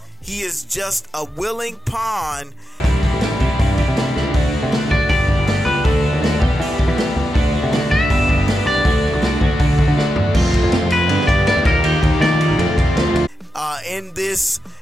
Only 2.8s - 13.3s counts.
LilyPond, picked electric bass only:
\new Staff \with { instrumentName = "Picked electric bass" } { \clef bass \time 4/4 \key d \mixolydian \tempo 4 = 160 c,8. a,,8. c16 r16 g,8. c8. cis,8 | d,8. c8 r16 a,,16 r16 g,,8. g,,8. cis,8 | d,8. ees,8. e,16 r16 e8. e8 r16 cis,16 r16 | d,8. c8 r16 a,,16 r16 g,,8. g,,8. c,8 |
d,8. c,8. d,16 r16 d8. d8 r16 e,16 r16 | f,8 r16 f,8 f,8. g,16 r16 g,8. e,16 ees,8~ | ees,8 ees,16 r16 ees8. bes,,16 f,16 f,8. d,16 r16 d,8 | }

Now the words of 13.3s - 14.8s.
uh, in this